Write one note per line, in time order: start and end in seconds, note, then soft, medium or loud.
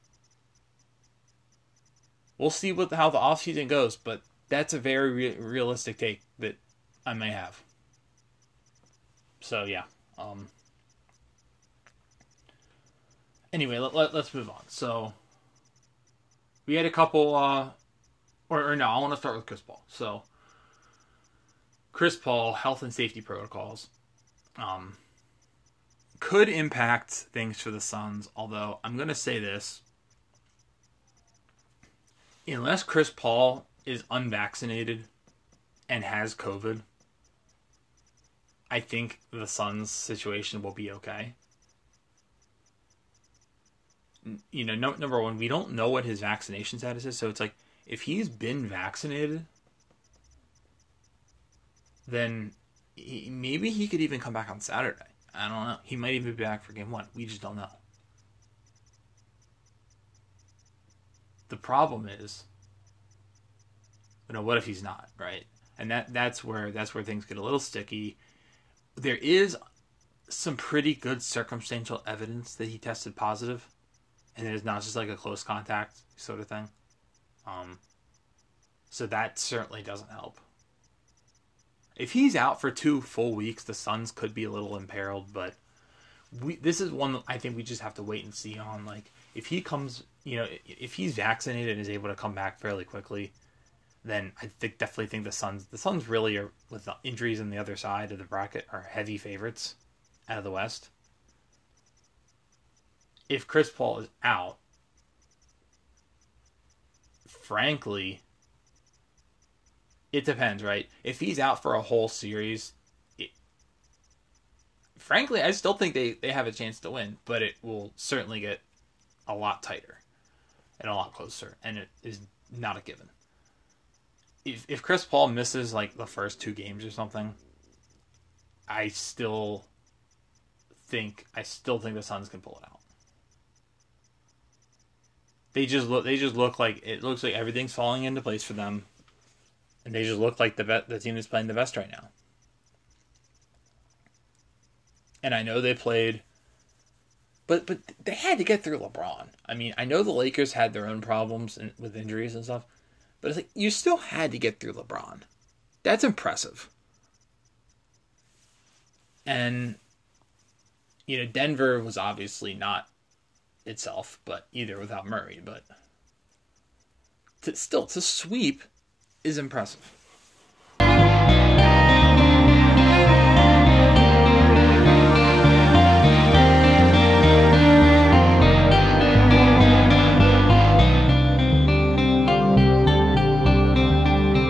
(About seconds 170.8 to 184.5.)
170.80 170.97 G1 loud
170.80 170.99 F3 soft
170.80 171.00 B3 medium
170.80 170.99 D4 medium
170.80 171.30 F4 loud
170.80 171.56 F4 medium
170.80 171.56 B4 medium
170.80 171.56 D5 medium
170.80 171.56 G#5 medium
170.98 171.27 G#1 medium
170.98 171.28 D#3 medium
170.98 171.29 F3 medium
170.98 171.29 B3 medium
170.98 171.29 F4 medium
171.03 171.26 D4 medium
171.27 171.57 B1 medium
171.27 171.59 B3 medium
171.27 171.58 D4 medium
171.27 171.59 D#4 medium
171.33 171.59 F3 medium
171.57 172.00 C2 medium
171.57 171.88 C3 medium
171.57 171.89 D#3 medium
171.57 171.88 A#3 medium
171.57 173.94 C4 medium
171.57 172.21 D#4 loud
171.57 171.88 G4 medium
171.57 173.94 C5 medium
171.57 178.68 D5 medium
171.57 173.94 A#5 medium
171.62 171.86 D4 medium
171.87 172.19 A#3 soft
171.87 172.16 C4 medium
171.87 172.17 D4 medium
171.92 172.18 D#3 soft
172.02 172.45 D2 medium
172.17 172.47 C3 medium
172.17 172.48 D#3 medium
172.17 172.48 A#3 medium
172.17 172.47 C4 medium
172.17 172.78 D4 medium
172.22 172.45 D4 medium
172.47 173.04 C2 medium
172.47 172.78 A#3 soft
172.47 172.77 D4 medium
172.52 172.77 D#3 soft
172.77 173.07 C3 medium
172.77 173.08 D#3 medium
172.77 173.08 A#3 medium
172.77 173.06 C4 medium
172.77 173.05 D4 medium
172.77 173.11 F4 loud
173.06 173.35 C2 loud
173.06 173.38 A#3 medium
173.06 173.37 C4 medium
173.06 173.36 D4 medium
173.06 173.40 D#4 loud
173.11 173.36 D#3 medium
173.35 173.65 D2 medium
173.35 173.66 C3 medium
173.35 173.67 D#3 medium
173.35 173.67 A#3 medium
173.35 173.67 D4 loud
173.35 173.66 F4 medium
173.40 173.64 D4 medium
173.65 173.95 C2 medium
173.65 173.97 A#3 soft
173.65 173.99 C4 medium
173.65 173.96 D4 medium
173.65 173.96 D#4 medium
173.71 173.97 D#3 soft
173.96 174.38 D2 medium
173.96 174.26 D3 medium
173.96 174.26 G3 medium
173.96 174.88 A#3 loud
173.96 174.27 A#3 medium
173.96 176.32 F4 medium
173.96 174.24 F4 medium
173.96 174.26 G4 loud
173.96 178.68 A#4 medium
173.96 178.67 G5 medium
174.25 174.57 A#3 soft
174.25 174.56 C4 medium
174.25 174.55 F4 medium
174.30 174.55 G3 soft
174.41 174.83 D#2 medium
174.55 174.85 D3 medium
174.55 174.86 G3 medium
174.55 174.86 A#3 medium
174.55 174.85 D4 medium
174.60 174.83 F4 medium
174.84 175.42 D2 medium
174.84 175.15 A#3 soft
174.84 176.05 D4 medium
174.84 175.15 D#4 medium
174.84 175.15 F4 medium
174.90 175.14 G3 soft
175.14 175.44 D3 medium
175.14 175.45 G3 medium
175.14 175.45 A#3 medium
175.14 175.43 D4 loud
175.14 175.42 F4 medium
175.43 175.73 D2 loud
175.43 175.75 A#3 soft
175.43 175.74 D4 medium
175.43 175.74 F4 medium
175.49 175.74 G3 soft
175.73 176.03 F2 medium
175.73 176.04 D3 medium
175.73 176.05 G3 medium
175.73 176.05 A#3 medium
175.73 176.04 F4 medium
175.78 176.02 F4 medium
176.03 176.32 D2 medium
176.03 176.35 A#3 medium
176.03 176.34 D#4 medium
176.03 176.33 F4 medium
176.09 176.33 G3 medium
176.33 176.76 D#2 loud
176.33 176.63 D#3 medium
176.33 181.05 D#3 medium
176.33 176.64 G3 medium
176.33 176.65 A#3 medium
176.33 176.96 C4 loud
176.33 176.61 D4 medium
176.33 176.64 G4 medium
176.62 176.94 A#3 soft
176.62 176.93 D4 medium
176.62 176.92 D4 medium
176.68 176.93 G3 soft
176.79 177.21 F2 medium
176.91 177.22 D#3 medium
176.91 177.23 G3 medium
176.91 177.56 A#3 medium
176.91 177.22 D4 medium
176.96 177.23 A#3 medium
176.96 177.20 D4 medium
177.21 177.80 D#2 medium
177.21 177.53 A#3 soft
177.21 177.52 D4 medium
177.21 177.52 D#4 medium
177.27 177.52 G3 soft
177.51 177.82 D#3 medium
177.51 177.83 G3 medium
177.51 177.83 A#3 medium
177.51 177.81 D4 medium
177.51 178.15 D4 loud
177.56 177.80 D4 medium
177.81 178.10 D#2 loud
177.81 178.13 A#3 medium
177.81 178.12 D4 medium
177.87 178.11 G3 medium
178.10 178.41 F2 medium
178.10 178.41 D#3 medium
178.10 178.42 G3 medium
178.10 178.45 C4 loud
178.10 178.42 F4 medium
178.14 178.42 A#3 medium
178.14 178.39 D4 medium
178.40 178.71 F1 loud
178.40 178.72 A#3 medium
178.40 178.71 D4 medium
178.40 178.71 D#4 medium
178.46 178.72 G3 medium
178.70 179.14 G1 loud
178.70 179.01 G2 medium
178.70 179.01 D#3 medium
178.70 179.02 F3 medium
178.70 180.46 B3 loud
178.70 179.01 B3 medium
178.70 178.98 D4 medium
178.70 179.01 G4 loud
178.70 181.07 B4 medium
178.70 181.07 F5 medium
178.70 181.07 G#5 medium
178.99 179.31 B3 soft
178.99 179.30 D4 medium
178.99 179.29 D4 medium
179.04 179.30 F3 soft
179.15 179.58 G#1 loud
179.28 179.59 D#3 medium
179.28 179.61 F3 medium
179.28 179.60 D4 medium
179.32 179.60 B3 medium
179.32 179.57 D4 medium
179.58 180.17 G1 medium
179.58 179.91 B3 medium
179.58 179.89 D4 medium
179.58 179.90 D#4 medium
179.64 179.90 F3 medium
179.89 180.20 G2 medium
179.89 180.20 D#3 medium
179.89 180.20 F3 loud
179.89 180.20 B3 loud
179.89 180.19 D4 loud
179.89 180.17 D4 medium
180.19 180.48 G1 loud
180.19 180.50 B3 medium
180.19 180.49 D4 medium
180.19 180.50 D4 medium
180.24 180.48 F3 medium
180.47 180.78 G#1 medium
180.47 180.78 D#3 medium
180.47 180.79 F3 medium
180.47 180.80 F4 medium
180.51 180.80 B3 medium
180.51 180.77 D4 medium
180.78 181.07 B1 medium
180.78 181.10 B3 medium
180.78 181.08 D4 medium
180.78 181.09 D#4 medium
180.83 181.11 F3 medium
181.08 181.51 C2 medium
181.08 184.49 D3 medium
181.08 184.49 G3 medium
181.08 184.49 C4 medium
181.08 181.38 D4 medium
181.08 184.49 G4 medium
181.39 181.68 C4 medium
181.52 181.97 D2 medium
181.68 181.97 D4 medium
181.97 182.54 C2 medium
181.97 182.28 C4 medium
182.28 182.57 F4 medium
182.56 182.85 C2 medium
182.56 182.87 G4 medium
182.86 183.17 D2 medium
182.86 183.16 A4 medium
183.17 183.45 A#1 medium
183.17 183.47 G4 medium
183.45 183.88 C2 medium
183.45 183.76 D4 medium
183.76 184.05 C4 medium
183.90 184.35 D2 medium
184.06 184.35 D4 medium
184.35 184.49 C2 medium
184.35 184.49 C4 medium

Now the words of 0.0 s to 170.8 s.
We'll see what how the offseason goes, but that's a very re- realistic take that I may have. So, yeah. Um, anyway, let, let, us move on. So, we had a couple, uh, or, or no, I want to start with Chris Paul. So, Chris Paul, health and safety protocols, um, could impact things for the Suns, although I'm going to say this. Unless Chris Paul is unvaccinated and has COVID, I think the Suns' situation will be okay. You know, no, number one, we don't know what his vaccination status is, so it's like if he's been vaccinated, then he, maybe he could even come back on Saturday. I don't know. He might even be back for game one. We just don't know. The problem is, you know, what if he's not right? And that that's where that's where things get a little sticky there is some pretty good circumstantial evidence that he tested positive, and it's not just like a close contact sort of thing. Um, so that certainly doesn't help. If he's out for two full weeks, the Suns could be a little imperiled, but we this is one I think we just have to wait and see on. Like if he comes, you know, if he's vaccinated and is able to come back fairly quickly, then I definitely think the Suns the Suns really are with the injuries on the other side of the bracket are heavy favorites out of the West. If Chris Paul is out, frankly, it depends, right? If he's out for a whole series, it, frankly, I still think they, they have a chance to win, but it will certainly get a lot tighter and a lot closer, and it is not a given if if Chris Paul misses like the first two games or something, I still think I still think the Suns can pull it out. They just look they just look like it looks like everything's falling into place for them, and they just look like the be- the team is playing the best right now. And I know they played But but they had to get through LeBron. I mean, I know the Lakers had their own problems and, with injuries and stuff, but it's like you still had to get through LeBron. That's impressive. And you know, Denver was obviously not itself, but either without Murray, but to, still to sweep is impressive.